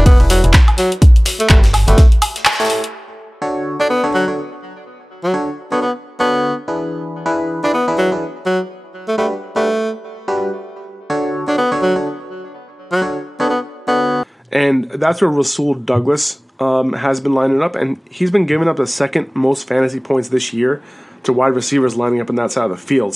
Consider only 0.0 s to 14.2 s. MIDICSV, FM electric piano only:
0, 0, Header, 1, 2, 480
1, 0, Start_track
1, 0, Key_signature, 2, "major"
1, 0, Tempo, 480000
1, 1019, Time_signature, 4, 2, 24, 8
1, 14232, End_track
2, 0, Start_track
2, 0, Title_t, "FM electric piano"
2, 0, Program_c, 0, 5
2, 198, Note_on_c, 0, 64, 88
2, 198, Note_on_c, 0, 68, 86
2, 198, Note_on_c, 0, 71, 108
2, 199, Note_on_c, 0, 52, 99
2, 199, Note_on_c, 0, 62, 90
2, 405, Note_off_c, 0, 52, 0
2, 405, Note_off_c, 0, 62, 0
2, 405, Note_off_c, 0, 64, 0
2, 405, Note_off_c, 0, 68, 0
2, 405, Note_off_c, 0, 71, 0
2, 438, Note_on_c, 0, 52, 78
2, 438, Note_on_c, 0, 62, 68
2, 438, Note_on_c, 0, 64, 71
2, 439, Note_on_c, 0, 68, 70
2, 439, Note_on_c, 0, 71, 84
2, 558, Note_off_c, 0, 62, 0
2, 559, Note_off_c, 0, 52, 0
2, 559, Note_off_c, 0, 64, 0
2, 559, Note_off_c, 0, 68, 0
2, 559, Note_off_c, 0, 71, 0
2, 1497, Note_on_c, 0, 66, 79
2, 1497, Note_on_c, 0, 71, 101
2, 1498, Note_on_c, 0, 55, 89
2, 1498, Note_on_c, 0, 62, 82
2, 1498, Note_on_c, 0, 67, 81
2, 1652, Note_off_c, 0, 66, 0
2, 1653, Note_off_c, 0, 55, 0
2, 1653, Note_off_c, 0, 62, 0
2, 1653, Note_off_c, 0, 67, 0
2, 1653, Note_off_c, 0, 71, 0
2, 1877, Note_on_c, 0, 66, 86
2, 1878, Note_on_c, 0, 62, 92
2, 1878, Note_on_c, 0, 67, 86
2, 1878, Note_on_c, 0, 71, 100
2, 1966, Note_off_c, 0, 62, 0
2, 1966, Note_off_c, 0, 66, 0
2, 1966, Note_off_c, 0, 67, 0
2, 1966, Note_off_c, 0, 71, 0
2, 2598, Note_on_c, 0, 57, 93
2, 2598, Note_on_c, 0, 64, 82
2, 2598, Note_on_c, 0, 67, 84
2, 2598, Note_on_c, 0, 69, 83
2, 2598, Note_on_c, 0, 73, 102
2, 2814, Note_off_c, 0, 57, 0
2, 2814, Note_off_c, 0, 64, 0
2, 2814, Note_off_c, 0, 67, 0
2, 2814, Note_off_c, 0, 69, 0
2, 2814, Note_off_c, 0, 73, 0
2, 3417, Note_on_c, 0, 50, 89
2, 3417, Note_on_c, 0, 62, 83
2, 3417, Note_on_c, 0, 66, 84
2, 3417, Note_on_c, 0, 73, 100
2, 3418, Note_on_c, 0, 69, 83
2, 3765, Note_off_c, 0, 50, 0
2, 3765, Note_off_c, 0, 62, 0
2, 3765, Note_off_c, 0, 66, 0
2, 3765, Note_off_c, 0, 69, 0
2, 3765, Note_off_c, 0, 73, 0
2, 3797, Note_on_c, 0, 50, 82
2, 3797, Note_on_c, 0, 62, 75
2, 3797, Note_on_c, 0, 66, 73
2, 3797, Note_on_c, 0, 69, 73
2, 3798, Note_on_c, 0, 73, 89
2, 3918, Note_off_c, 0, 50, 0
2, 3918, Note_off_c, 0, 62, 0
2, 3918, Note_off_c, 0, 66, 0
2, 3918, Note_off_c, 0, 69, 0
2, 3918, Note_off_c, 0, 73, 0
2, 4036, Note_on_c, 0, 73, 97
2, 4037, Note_on_c, 0, 50, 89
2, 4037, Note_on_c, 0, 62, 83
2, 4037, Note_on_c, 0, 66, 87
2, 4037, Note_on_c, 0, 69, 84
2, 4244, Note_off_c, 0, 50, 0
2, 4244, Note_off_c, 0, 62, 0
2, 4244, Note_off_c, 0, 66, 0
2, 4244, Note_off_c, 0, 73, 0
2, 4245, Note_off_c, 0, 69, 0
2, 4278, Note_on_c, 0, 50, 73
2, 4278, Note_on_c, 0, 66, 67
2, 4278, Note_on_c, 0, 69, 63
2, 4278, Note_on_c, 0, 73, 80
2, 4279, Note_on_c, 0, 62, 64
2, 4398, Note_off_c, 0, 50, 0
2, 4398, Note_off_c, 0, 66, 0
2, 4398, Note_off_c, 0, 69, 0
2, 4398, Note_off_c, 0, 73, 0
2, 4399, Note_off_c, 0, 62, 0
2, 5337, Note_on_c, 0, 50, 84
2, 5337, Note_on_c, 0, 66, 75
2, 5338, Note_on_c, 0, 62, 75
2, 5338, Note_on_c, 0, 69, 75
2, 5338, Note_on_c, 0, 73, 91
2, 5492, Note_off_c, 0, 50, 0
2, 5493, Note_off_c, 0, 62, 0
2, 5493, Note_off_c, 0, 66, 0
2, 5493, Note_off_c, 0, 69, 0
2, 5493, Note_off_c, 0, 73, 0
2, 5718, Note_on_c, 0, 50, 86
2, 5719, Note_on_c, 0, 62, 78
2, 5719, Note_on_c, 0, 66, 76
2, 5719, Note_on_c, 0, 69, 78
2, 5719, Note_on_c, 0, 73, 93
2, 5838, Note_off_c, 0, 50, 0
2, 5839, Note_off_c, 0, 62, 0
2, 5839, Note_off_c, 0, 66, 0
2, 5839, Note_off_c, 0, 69, 0
2, 5839, Note_off_c, 0, 73, 0
2, 6198, Note_on_c, 0, 50, 81
2, 6198, Note_on_c, 0, 62, 71
2, 6198, Note_on_c, 0, 66, 75
2, 6198, Note_on_c, 0, 69, 73
2, 6198, Note_on_c, 0, 73, 89
2, 6527, Note_off_c, 0, 50, 0
2, 6527, Note_off_c, 0, 62, 0
2, 6527, Note_off_c, 0, 66, 0
2, 6527, Note_off_c, 0, 69, 0
2, 6527, Note_off_c, 0, 73, 0
2, 6678, Note_on_c, 0, 71, 78
2, 6679, Note_on_c, 0, 52, 74
2, 6679, Note_on_c, 0, 62, 66
2, 6679, Note_on_c, 0, 64, 65
2, 6679, Note_on_c, 0, 68, 65
2, 7235, Note_off_c, 0, 52, 0
2, 7235, Note_off_c, 0, 62, 0
2, 7235, Note_off_c, 0, 64, 0
2, 7235, Note_off_c, 0, 68, 0
2, 7235, Note_off_c, 0, 71, 0
2, 7257, Note_on_c, 0, 52, 89
2, 7257, Note_on_c, 0, 68, 86
2, 7258, Note_on_c, 0, 62, 81
2, 7258, Note_on_c, 0, 64, 84
2, 7258, Note_on_c, 0, 71, 100
2, 7605, Note_off_c, 0, 52, 0
2, 7605, Note_off_c, 0, 62, 0
2, 7605, Note_off_c, 0, 64, 0
2, 7605, Note_off_c, 0, 68, 0
2, 7605, Note_off_c, 0, 71, 0
2, 7638, Note_on_c, 0, 52, 83
2, 7638, Note_on_c, 0, 64, 76
2, 7638, Note_on_c, 0, 68, 76
2, 7638, Note_on_c, 0, 71, 91
2, 7639, Note_on_c, 0, 62, 74
2, 7758, Note_off_c, 0, 64, 0
2, 7758, Note_off_c, 0, 68, 0
2, 7758, Note_off_c, 0, 71, 0
2, 7759, Note_off_c, 0, 52, 0
2, 7759, Note_off_c, 0, 62, 0
2, 7878, Note_on_c, 0, 62, 82
2, 7878, Note_on_c, 0, 64, 85
2, 7878, Note_on_c, 0, 71, 100
2, 7879, Note_on_c, 0, 52, 95
2, 7879, Note_on_c, 0, 68, 82
2, 8085, Note_off_c, 0, 52, 0
2, 8085, Note_off_c, 0, 62, 0
2, 8085, Note_off_c, 0, 64, 0
2, 8085, Note_off_c, 0, 68, 0
2, 8085, Note_off_c, 0, 71, 0
2, 8118, Note_on_c, 0, 52, 68
2, 8118, Note_on_c, 0, 62, 65
2, 8118, Note_on_c, 0, 68, 66
2, 8119, Note_on_c, 0, 64, 62
2, 8119, Note_on_c, 0, 71, 78
2, 8238, Note_off_c, 0, 68, 0
2, 8239, Note_off_c, 0, 52, 0
2, 8239, Note_off_c, 0, 62, 0
2, 8239, Note_off_c, 0, 64, 0
2, 8239, Note_off_c, 0, 71, 0
2, 9179, Note_on_c, 0, 55, 83
2, 9179, Note_on_c, 0, 62, 76
2, 9179, Note_on_c, 0, 67, 76
2, 9179, Note_on_c, 0, 71, 94
2, 9180, Note_on_c, 0, 66, 75
2, 9333, Note_off_c, 0, 67, 0
2, 9333, Note_off_c, 0, 71, 0
2, 9334, Note_off_c, 0, 55, 0
2, 9334, Note_off_c, 0, 62, 0
2, 9334, Note_off_c, 0, 66, 0
2, 9558, Note_on_c, 0, 71, 94
2, 9559, Note_on_c, 0, 55, 88
2, 9559, Note_on_c, 0, 62, 80
2, 9559, Note_on_c, 0, 66, 80
2, 9559, Note_on_c, 0, 67, 77
2, 9679, Note_off_c, 0, 55, 0
2, 9679, Note_off_c, 0, 62, 0
2, 9679, Note_off_c, 0, 66, 0
2, 9679, Note_off_c, 0, 67, 0
2, 9679, Note_off_c, 0, 71, 0
2, 10279, Note_on_c, 0, 62, 77
2, 10280, Note_on_c, 0, 55, 88
2, 10280, Note_on_c, 0, 66, 76
2, 10280, Note_on_c, 0, 67, 81
2, 10280, Note_on_c, 0, 71, 95
2, 10495, Note_off_c, 0, 55, 0
2, 10495, Note_off_c, 0, 62, 0
2, 10495, Note_off_c, 0, 66, 0
2, 10495, Note_off_c, 0, 67, 0
2, 10495, Note_off_c, 0, 71, 0
2, 11098, Note_on_c, 0, 50, 94
2, 11098, Note_on_c, 0, 62, 86
2, 11098, Note_on_c, 0, 66, 86
2, 11099, Note_on_c, 0, 69, 86
2, 11099, Note_on_c, 0, 73, 100
2, 11445, Note_off_c, 0, 50, 0
2, 11445, Note_off_c, 0, 62, 0
2, 11445, Note_off_c, 0, 66, 0
2, 11445, Note_off_c, 0, 69, 0
2, 11445, Note_off_c, 0, 73, 0
2, 11478, Note_on_c, 0, 50, 80
2, 11478, Note_on_c, 0, 62, 77
2, 11478, Note_on_c, 0, 66, 71
2, 11478, Note_on_c, 0, 69, 74
2, 11478, Note_on_c, 0, 73, 88
2, 11598, Note_off_c, 0, 50, 0
2, 11598, Note_off_c, 0, 62, 0
2, 11598, Note_off_c, 0, 73, 0
2, 11599, Note_off_c, 0, 66, 0
2, 11599, Note_off_c, 0, 69, 0
2, 11718, Note_on_c, 0, 50, 93
2, 11718, Note_on_c, 0, 62, 83
2, 11718, Note_on_c, 0, 66, 85
2, 11718, Note_on_c, 0, 69, 83
2, 11718, Note_on_c, 0, 73, 102
2, 11925, Note_off_c, 0, 50, 0
2, 11925, Note_off_c, 0, 62, 0
2, 11925, Note_off_c, 0, 66, 0
2, 11925, Note_off_c, 0, 69, 0
2, 11925, Note_off_c, 0, 73, 0
2, 11958, Note_on_c, 0, 50, 70
2, 11958, Note_on_c, 0, 62, 64
2, 11958, Note_on_c, 0, 66, 66
2, 11958, Note_on_c, 0, 69, 63
2, 11958, Note_on_c, 0, 73, 75
2, 12078, Note_off_c, 0, 50, 0
2, 12078, Note_off_c, 0, 62, 0
2, 12078, Note_off_c, 0, 66, 0
2, 12078, Note_off_c, 0, 69, 0
2, 12078, Note_off_c, 0, 73, 0
2, 13017, Note_on_c, 0, 50, 82
2, 13017, Note_on_c, 0, 69, 75
2, 13018, Note_on_c, 0, 62, 76
2, 13018, Note_on_c, 0, 66, 76
2, 13018, Note_on_c, 0, 73, 92
2, 13173, Note_off_c, 0, 50, 0
2, 13173, Note_off_c, 0, 62, 0
2, 13173, Note_off_c, 0, 66, 0
2, 13173, Note_off_c, 0, 69, 0
2, 13173, Note_off_c, 0, 73, 0
2, 13398, Note_on_c, 0, 50, 91
2, 13398, Note_on_c, 0, 62, 81
2, 13398, Note_on_c, 0, 66, 78
2, 13398, Note_on_c, 0, 69, 80
2, 13398, Note_on_c, 0, 73, 95
2, 13518, Note_off_c, 0, 62, 0
2, 13518, Note_off_c, 0, 66, 0
2, 13518, Note_off_c, 0, 69, 0
2, 13518, Note_off_c, 0, 73, 0
2, 13519, Note_off_c, 0, 50, 0
2, 13877, Note_on_c, 0, 69, 74
2, 13878, Note_on_c, 0, 50, 76
2, 13878, Note_on_c, 0, 62, 75
2, 13878, Note_on_c, 0, 66, 71
2, 13878, Note_on_c, 0, 73, 86
2, 14206, Note_off_c, 0, 50, 0
2, 14206, Note_off_c, 0, 62, 0
2, 14206, Note_off_c, 0, 66, 0
2, 14206, Note_off_c, 0, 69, 0
2, 14206, Note_off_c, 0, 73, 0
2, 14232, End_track
0, 0, End_of_file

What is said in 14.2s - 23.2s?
and that's where Rasul Douglas um, has been lining up, and he's been giving up the second most fantasy points this year to wide receivers lining up in that side of the field.